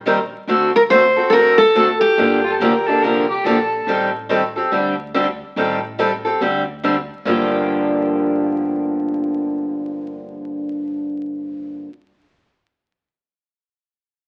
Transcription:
Already playing: A#1
0.06 D#3 G3 A#3 C4 D#4 G4 A#4 C5
0.47 D2 D3 A3 C4 F#4 A4
0.76 A#4
0.90 D3 A3 C4 F#4 A4 C5
1.16 C4 F#4 A4
1.30 A1 D3 A3 F#4 A4 A#4
1.34 C4 A4
1.58 A4
1.75 D3 A3 C4 F#4 A4
2.01 G4
2.18 G1 D3 F3 A#3 D4 G4
2.44 F4
2.51 A4
2.60 D2 D3 F3 A#3 D4 G4 A#4
2.86 A#3 D4 G4 A4
3.02 C2 D3 F3 A#3 D4 G4 A#4
3.29 G4
3.44 A#1 D3 F3 A#3 D4 G4 A4
3.87 A1 D#3 G3 C4 G4 A4
4.29 D#3 G3 C4 G4 A4
4.56 C4 G4 A4
4.72 D2 D3 G3 C4 D4 G4
5.14 D3 G3 C4 D4 G4
5.56 A1 D#3 G3 C4 G4 A4
5.99 D#3 G3 C4 G4 A4
6.25 C4 G4 A4
6.41 D2 D3 G3 C4 D4 G4
6.84 D3 G3 C4 D4 G4
7.25 G1 G2 D3 F3 A#3 D4 G4

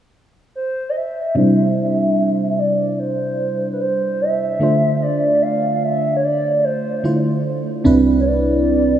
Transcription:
0.55 C5
0.89 D#5
0.96 E5
1.35 C3 G3 D4 E4 C5
2.59 D5
2.99 C5
3.73 B4
3.80 C5
4.21 E5
4.60 D3 A3 D4 F4 C5
5.02 D5
5.42 F5
5.76 F5
5.83 E5
6.17 C#5
6.24 D5
6.64 C5
7.04 D3 A3 E4 F4 C5
7.84 C2 C3 C4 D4 E4 B4
8.20 C#5
8.26 D5

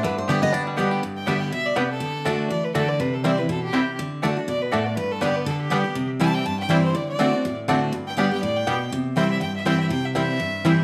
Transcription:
Already playing: D4
0.03 G2 D3 B4
0.18 C5
0.28 D3 G3 B3 G4 D5 G5
0.42 B3 D#5
0.53 D3 D4 D5
0.67 G3
0.77 D3 G3 B3 G4 D5 G5
0.91 G4
1.03 G2
1.17 G5
1.26 D3 G3 B3 D4 G4 D5 E5 G5
1.40 G5
1.52 B2 E5
1.66 D5
1.76 C3 G3 B3 D4 G4 B4 D5 G5
1.90 A4
2.00 D3
2.25 D3 A3 D4 F#4 D5 A5
2.50 E3 D5
2.64 B4
2.74 D3 A3 D4 F#4 A4 D5 A5
2.88 D5
3.00 C3 B4
3.14 A4
3.24 E3 G3 C4 E4 C5 D5 G5
3.38 C4 E4 B4
3.49 B2 A4
3.63 G4
3.73 C3 G3 C4 E4 C5 G5
3.99 D3
4.22 D3 A3 D4 F#4 D5 A5
4.37 D4 F#4
4.48 B2 D5
4.61 B4
4.72 A2 A3 D4 F#4 A4 D5 A5
4.86 D5
4.97 G2 B4
5.11 A4
5.21 D3 G3 B3 D4 G4 D5 G5
5.36 B4
5.46 D3 A4
5.60 G4
5.70 D3 G3 B3 D4 G4 D5 G5
5.84 B3 G4
5.95 C3
6.20 E3 G3 C4 E4 C5 G5 A5
6.34 G5
6.45 G2 A5
6.59 G5
6.69 E3 G3 C4 E4 C5 D5 G5
6.85 C5
6.95 D3 D5
7.08 D5
7.19 D3 A3 C4 D4 F#4 D5 A5
7.33 C4 F#4
7.45 A2
7.68 D3 A3 C4 D4 F#4 D5 A5
7.92 G2
8.07 G5
8.17 D3 G3 B3 D4 G4 D5 G5
8.32 B3 G4 G5
8.43 A2 D5
8.56 G5
8.67 B2 G3 B3 D4 G4 D5 G5
8.92 C3
9.16 E3 G3 C4 E4 C5 G5
9.31 E5
9.41 G2 G5
9.56 E5
9.65 E3 G3 C4 E4 C5 G5
9.80 E5
9.90 C3 G5
10.05 E5
10.15 E3 G3 C4 E4 C5 E5 G5
10.40 G2
10.65 E3 G3 C4 E4 C5 G5

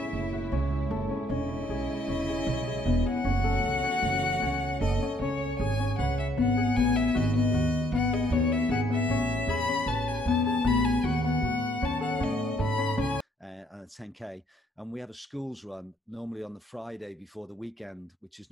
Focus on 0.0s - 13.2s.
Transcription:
Already playing: A2 G#3 B3 C#4 E4 F#4 G#4 E5
0.13 F#1
0.33 F#4
0.52 C#2 C#4
0.91 F#1 A4
1.11 C#4
1.29 E1 C#3 C#4 E4 D#5
1.69 B1 G#4
2.08 E1 C#4
2.29 G#4
2.47 B1 C#4
2.67 G#4
2.86 E1 B3
3.05 G#4 F#5
3.24 F#1 E3 A3 C#4 F#4
3.44 A4
3.64 C#2
3.83 C#4
4.03 F#1
4.22 F#4
4.42 C#2 C#4
4.81 F#1 A4 D#5
5.02 C#4
5.20 C#2 C#4 C#5
5.59 G#1 G#4 G#5
5.80 C#4
5.98 C#2 B4 F#5
6.19 E5
6.37 G#1 B3 F#5
6.57 G#4
6.76 A1 B3 G#5
6.96 E5
7.15 G#1 F#4 D#5
7.34 B3 D#5
7.53 D#2 F#4
7.92 G#1 B3 F#5
8.13 G#4 D#5
8.30 D#2 B3 C#5
8.52 E5
8.69 G#1 G#4 F#5
8.90 B3 E5
9.08 A1 C#4
9.47 E2 G#4 B5
9.69 C#4
9.86 A1 B4 A5
10.08 G#5
10.26 E2 B3 A5
10.46 G#4 A5
10.64 A1 B3 B5
10.85 G#5
11.04 D#2 F#4 F#5
11.24 B3 F#5
11.43 A2 F#4
11.82 D#2 C#4 A5
12.01 A4 F#5
12.20 A2 C#4 D#5
12.59 G#2 A4 B5
12.78 C#4
12.97 C#2 C#3 B3 C#4 E4 G#5

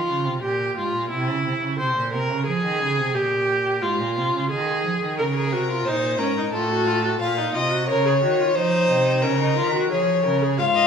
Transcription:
Already playing: F4
0.08 C#3
0.25 C3
0.42 A#2 G4
0.77 G#2 F4
0.94 A#2
1.11 C3 E4
1.28 C#3
1.45 C3
1.62 C#3
1.79 C3 C5
1.96 A#2
2.13 C3 A#4
2.30 C#3
2.46 F3 G#4
2.64 D#3
2.81 C#3
2.98 C3
3.14 A#2 G4
3.82 G#2 F4
4.00 A#2
4.16 C3
4.33 C#3
4.50 D#3 G#4
4.84 F3
5.01 D#3
5.17 C#3 A#4
5.36 G#4
5.52 C3 F#4
5.70 F4
5.85 A#2 D#4 C5
6.19 G#2 C#4 A#4
6.38 D#4
6.53 A2 F4 A4
6.70 F#4
6.87 F4
7.04 F#4
7.20 A#2 F4 F5
7.37 D#4
7.54 C3 F4 D#5
7.71 F#4
7.88 C#3 A#4 C#5
8.06 G#4
8.22 D#3 F#4
8.40 F4
8.55 F3 D#4 C5
8.90 C3
9.23 C#3 C#4 A#4
9.40 D#4
9.57 D#3 F4
9.74 F#4
9.91 F3 G#4 C#5
10.25 C#3 A#4
10.42 G#4
10.58 G#2 F4 F5
10.76 D#5

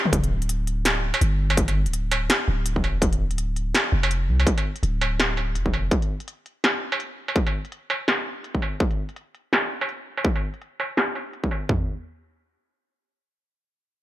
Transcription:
0.06 mid tom
0.13 D1, kick, closed hi-hat
0.24 closed hi-hat
0.42 closed hi-hat
0.49 closed hi-hat
0.67 closed hi-hat
0.85 snare, closed hi-hat
1.14 struck metal
1.21 G1, closed hi-hat
1.50 struck metal
1.57 kick, closed hi-hat
1.68 closed hi-hat, struck metal
1.86 D1, closed hi-hat
1.93 closed hi-hat
2.12 closed hi-hat, struck metal
2.30 snare, closed hi-hat
2.48 D1
2.66 closed hi-hat
2.76 kick
2.84 E1, struck metal
3.02 kick, closed hi-hat
3.13 closed hi-hat
3.31 D1, closed hi-hat
3.38 closed hi-hat
3.56 closed hi-hat
3.75 snare, closed hi-hat
3.92 F1
4.03 struck metal
4.11 closed hi-hat
4.29 C2
4.40 struck metal
4.47 kick, closed hi-hat
4.58 closed hi-hat, struck metal
4.76 closed hi-hat
4.83 D1, closed hi-hat
5.01 closed hi-hat, struck metal
5.20 snare, closed hi-hat
5.37 struck metal
5.55 E1, closed hi-hat
5.66 kick
5.73 F1, struck metal
5.91 kick, closed hi-hat
6.02 closed hi-hat
6.20 closed hi-hat
6.28 closed hi-hat
6.46 closed hi-hat
6.64 snare, closed hi-hat
6.92 struck metal
7.00 closed hi-hat
7.28 struck metal
7.36 kick, closed hi-hat
7.47 closed hi-hat, struck metal
7.65 closed hi-hat
7.72 closed hi-hat
7.90 closed hi-hat, struck metal
8.08 snare, closed hi-hat
8.44 closed hi-hat
8.55 kick
8.62 struck metal
8.80 kick, closed hi-hat
8.91 closed hi-hat
9.09 closed hi-hat
9.16 closed hi-hat
9.35 closed hi-hat
9.53 snare, closed hi-hat
9.81 struck metal
9.89 closed hi-hat
10.17 struck metal
10.25 kick, closed hi-hat
10.36 closed hi-hat, struck metal
10.54 closed hi-hat
10.62 closed hi-hat
10.80 closed hi-hat, struck metal
10.97 snare, closed hi-hat
11.15 struck metal
11.33 closed hi-hat
11.44 kick
11.51 struck metal
11.69 kick, floor tom

